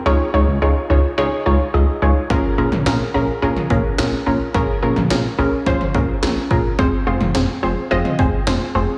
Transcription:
<<
  \new Staff \with { instrumentName = "Synth pluck" } { \time 4/4 \key bes \minor \tempo 4 = 107 <ees' f' aes' des''>8 <ees' f' aes' des''>8 <ees' f' aes' des''>8 <ees' f' aes' des''>8 <ees' f' aes' des''>8 <ees' f' aes' des''>8 <ees' f' aes' ees''>8 <ees' f' aes' des''>8 | <des' f' aes' bes'>8 <des' f' aes' bes'>8 <des' f' aes' bes'>8 <des' f' aes' bes'>8 <des' f' aes' bes'>8 <des' f' aes' bes'>8 <des' f' aes' bes'>8 <des' f' aes' bes'>8 | <des' f' aes' bes'>8 <des' f' aes' bes'>8 <des' f' aes' bes'>8 <des' f' aes' bes'>8 <des' f' aes' c''>8 <des' f' aes' bes'>8 <des' f' aes' bes'>8 <des' f' aes' bes'>8 | <c' f' aes' c''>8 <c' f' aes' c''>8 <c' f' aes' c''>8 <c' f' aes' c''>8 <c' f' aes' ees''>8 <c' f' aes' c''>8 <c' f' aes' c''>8 <c' f' aes' c''>8 | }
  \new Staff \with { instrumentName = "Analog synth bass" } { \clef bass \time 4/4 \key bes \minor des,16 r16 des,16 des,16 des,16 r16 des,16 r16 des,16 r16 des,16 r16 des,16 r16 des,16 r16 | bes,,16 r16 bes,,16 bes,,16 bes,,16 r16 bes,,16 r16 bes,,16 r16 bes,,16 r16 bes,,16 r16 bes,,16 r16 | bes,,16 r16 bes,,16 bes,,16 bes,,16 r16 bes,,16 r16 bes,,16 r16 bes,,16 r16 bes,,16 r16 bes,,16 r16 | f,,16 r16 f,,16 f,,16 f,,16 r16 f,,16 r16 f,,16 r16 f,,16 r16 f,,16 r16 f,,16 r16 | }
  \new DrumStaff \with { instrumentName = "Drums" } \drummode { \time 4/4 r4 r4 r4 r4 | bd8. toml16 sn4 r16 toml16 bd8 sn4 | bd8. toml16 sn4 bd16 toml16 bd8 sn8 bd8 | bd8. toml16 sn4 r16 toml16 bd8 sn4 | }
>>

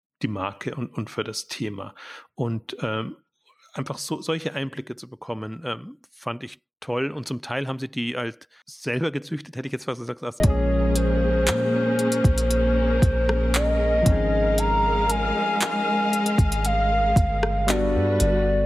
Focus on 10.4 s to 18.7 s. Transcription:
<<
  \new Staff \with { instrumentName = "Soft synth lead" } { \time 4/4 \key bes \dorian \tempo 4 = 58 des''8 c''4. c''4 ees''4 | bes''8 aes''4. f''4 d''8 d''8 | }
  \new Staff \with { instrumentName = "String section" } { \time 4/4 \key bes \dorian <bes des' aes' bes'>2.~ <bes des' aes' bes'>8 <aes ees'' f''>8~ | <aes ees'' f''>2. <g fis' b'>4 | }
  \new Staff \with { instrumentName = "Synth keys" } { \time 4/4 \key bes \dorian <f aes bes des' aes'>2.~ <f aes bes des' aes'>8 <f c' des' ees' aes'>8~ | <f c' des' ees' aes'>2. <g b d' fis' a'>4 | }
  \new Staff \with { instrumentName = "808-style bass" } { \clef bass \time 4/4 \key bes \dorian bes,,4 bes,8. bes,,8. bes,,4 aes,,8~ | aes,,8. r4 aes,,8. g,,8. g,16 g,,8 | }
  \new DrumStaff \with { instrumentName = "Drums" } \drummode { \time 4/4 <hh bd>8 hh8 <hc hh>8 hh32 hh32 <hh bd>32 hh32 hh8 <hh bd>16 ss16 <hc hh>8 <hh bd>8 | hh8 hh8 <hc hh>8 hh32 hh32 <hh bd>32 hh32 hh8 <hh bd>16 ss16 <hc hh>8 hh8 | }
>>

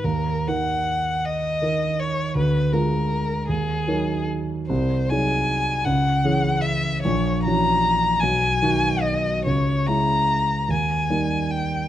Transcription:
<<
  \new Staff \with { instrumentName = "Violin" } { \time 6/8 \key dis \phrygian \tempo 4. = 50 ais'8 fis''4 dis''4 cis''8 | b'8 ais'4 gis'4 r8 | bis'8 gis''4 fis''4 e''8 | cis''8 ais''4 gis''4 dis''8 |
cis''8 ais''4 gis''4 g''8 | }
  \new Staff \with { instrumentName = "Grand piano" } { \time 6/8 \key dis \phrygian dis,8 <dis dis' ais'>4. <dis dis' ais'>4 | d,8 <gis eis' ais'>4 dis,8 <fis dis' ais'>4 | bis,,8 <fis dis' gis'>4 cis,8 <e cis' gis'>4 | ais,,8 <e cis' fis'>4 b,,8 <dis dis' fis'>4 |
cis,8 <gis cis' e'>4 dis,8 <g ais dis'>4 | }
>>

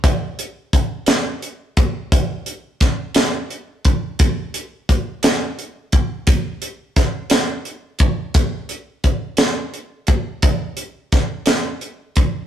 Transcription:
\new DrumStaff \with { instrumentName = "Drums" } \drummode { \time 6/8 \tempo 4. = 58 <hh bd>8 hh8 <hh bd>8 <hh sn>8 hh8 <hh bd>8 | <hh bd>8 hh8 <hh bd sn>8 <hh sn>8 hh8 <hh bd>8 | <hh bd>8 hh8 <hh bd>8 <hh sn>8 hh8 <hh bd>8 | <hh bd>8 hh8 <hh bd sn>8 <hh sn>8 hh8 <hh bd>8 |
<hh bd>8 hh8 <hh bd>8 <hh sn>8 hh8 <hh bd>8 | <hh bd>8 hh8 <hh bd sn>8 <hh sn>8 hh8 <hh bd>8 | }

